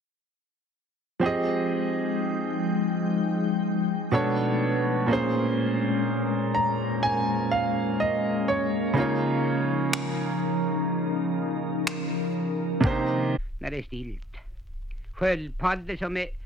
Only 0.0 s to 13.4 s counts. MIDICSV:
0, 0, Header, 1, 4, 480
1, 0, Start_track
1, 0, Key_signature, -4, "minor"
1, 0, Tempo, 967742
1, 607, Time_signature, 4, 2, 24, 8
1, 6635, End_track
2, 0, Start_track
2, 0, Title_t, "Grand piano"
2, 0, Program_c, 0, 0
2, 593, Note_on_c, 0, 53, 62
2, 601, Note_on_c, 0, 60, 64
2, 608, Note_on_c, 0, 67, 60
2, 616, Note_on_c, 0, 68, 63
2, 624, Note_on_c, 0, 75, 77
2, 697, Control_c, 0, 64, 127
2, 2020, Note_off_c, 0, 53, 0
2, 2024, Note_off_c, 0, 60, 0
2, 2028, Note_off_c, 0, 67, 0
2, 2032, Note_off_c, 0, 68, 0
2, 2036, Note_off_c, 0, 75, 0
2, 2041, Note_on_c, 0, 47, 69
2, 2045, Note_on_c, 0, 59, 66
2, 2049, Note_on_c, 0, 62, 66
2, 2052, Note_on_c, 0, 69, 66
2, 2055, Control_c, 0, 64, 0
2, 2056, Note_on_c, 0, 73, 75
2, 2146, Control_c, 0, 64, 127
2, 2512, Note_on_c, 0, 46, 66
2, 2520, Note_on_c, 0, 58, 62
2, 2524, Note_off_c, 0, 47, 0
2, 2526, Note_off_c, 0, 59, 0
2, 2528, Note_off_c, 0, 62, 0
2, 2528, Note_on_c, 0, 61, 63
2, 2530, Note_off_c, 0, 69, 0
2, 2532, Note_off_c, 0, 73, 0
2, 2534, Control_c, 0, 64, 0
2, 2536, Note_on_c, 0, 68, 60
2, 2543, Note_on_c, 0, 72, 76
2, 2614, Control_c, 0, 64, 127
2, 3247, Note_on_c, 0, 82, 66
2, 3470, Note_off_c, 0, 82, 0
2, 3486, Note_on_c, 0, 80, 65
2, 3710, Note_off_c, 0, 80, 0
2, 3727, Note_on_c, 0, 77, 68
2, 3950, Note_off_c, 0, 77, 0
2, 3968, Note_on_c, 0, 75, 64
2, 4191, Note_off_c, 0, 75, 0
2, 4207, Note_on_c, 0, 73, 67
2, 4420, Note_off_c, 0, 46, 0
2, 4424, Note_off_c, 0, 58, 0
2, 4428, Note_off_c, 0, 61, 0
2, 4430, Note_off_c, 0, 73, 0
2, 4432, Note_off_c, 0, 68, 0
2, 4432, Note_on_c, 0, 49, 71
2, 4436, Note_off_c, 0, 72, 0
2, 4439, Note_on_c, 0, 58, 63
2, 4447, Note_on_c, 0, 63, 61
2, 4454, Control_c, 0, 64, 0
2, 4455, Note_on_c, 0, 65, 64
2, 4462, Note_on_c, 0, 73, 72
2, 4530, Control_c, 0, 64, 127
2, 6340, Note_off_c, 0, 49, 0
2, 6343, Note_off_c, 0, 58, 0
2, 6347, Note_off_c, 0, 63, 0
2, 6351, Note_off_c, 0, 65, 0
2, 6351, Note_on_c, 0, 48, 72
2, 6355, Note_off_c, 0, 73, 0
2, 6359, Note_on_c, 0, 58, 61
2, 6367, Note_on_c, 0, 62, 51
2, 6373, Control_c, 0, 64, 0
2, 6375, Note_on_c, 0, 67, 66
2, 6382, Note_on_c, 0, 72, 72
2, 6399, Note_on_c, 0, 63, 65
2, 6405, Note_off_c, 0, 62, 0
2, 6466, Control_c, 0, 64, 127
2, 6635, Note_off_c, 0, 48, 0
2, 6635, Note_off_c, 0, 58, 0
2, 6635, Note_off_c, 0, 63, 0
2, 6635, Note_off_c, 0, 67, 0
2, 6635, Note_off_c, 0, 72, 0
2, 6635, End_track
3, 0, Start_track
3, 0, Title_t, "Ambient pad"
3, 0, Program_c, 1, 92
3, 607, Note_on_c, 1, 56, 67
3, 607, Note_on_c, 1, 79, 87
3, 608, Note_on_c, 1, 53, 77
3, 609, Note_on_c, 1, 63, 70
3, 2033, Note_off_c, 1, 53, 0
3, 2033, Note_off_c, 1, 56, 0
3, 2033, Note_off_c, 1, 79, 0
3, 2034, Note_off_c, 1, 63, 0
3, 2045, Note_on_c, 1, 71, 86
3, 2046, Note_on_c, 1, 62, 64
3, 2047, Note_on_c, 1, 57, 74
3, 2522, Note_off_c, 1, 57, 0
3, 2522, Note_off_c, 1, 62, 0
3, 2522, Note_off_c, 1, 71, 0
3, 2527, Note_on_c, 1, 70, 85
3, 2528, Note_on_c, 1, 56, 78
3, 2529, Note_on_c, 1, 61, 72
3, 4428, Note_off_c, 1, 56, 0
3, 4447, Note_on_c, 1, 53, 80
3, 4448, Note_on_c, 1, 63, 70
3, 6348, Note_off_c, 1, 53, 0
3, 6349, Note_off_c, 1, 61, 0
3, 6349, Note_off_c, 1, 63, 0
3, 6364, Note_on_c, 1, 60, 72
3, 6365, Note_on_c, 1, 51, 80
3, 6635, Note_off_c, 1, 51, 0
3, 6635, Note_off_c, 1, 60, 0
3, 6635, Note_off_c, 1, 70, 0
3, 6635, End_track
4, 0, Start_track
4, 0, Title_t, "Drums"
4, 4927, Note_on_c, 9, 26, 107
4, 4977, Note_off_c, 9, 26, 0
4, 5888, Note_on_c, 9, 26, 112
4, 5937, Note_off_c, 9, 26, 0
4, 6367, Note_on_c, 9, 36, 96
4, 6417, Note_off_c, 9, 36, 0
4, 6635, End_track
0, 0, End_of_file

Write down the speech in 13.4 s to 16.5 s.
när det är stilt. Sköldpaddor som är